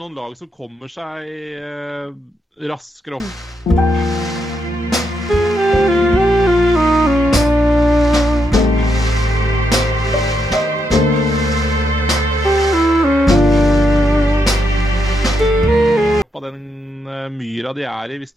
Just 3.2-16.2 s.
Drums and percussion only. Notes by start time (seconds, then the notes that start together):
3.70 brush sweep
4.92 brush sweep, snare, hi-hat pedal
6.13 brush sweep
7.33 brush sweep, snare, hi-hat pedal
8.13 snare
8.53 brush sweep, snare
9.71 brush sweep, snare, hi-hat pedal
10.51 snare
10.91 brush sweep, snare
12.09 brush sweep, snare, hi-hat pedal
13.28 brush sweep, snare
14.46 brush sweep, snare, hi-hat pedal
15.24 snare
15.64 brush sweep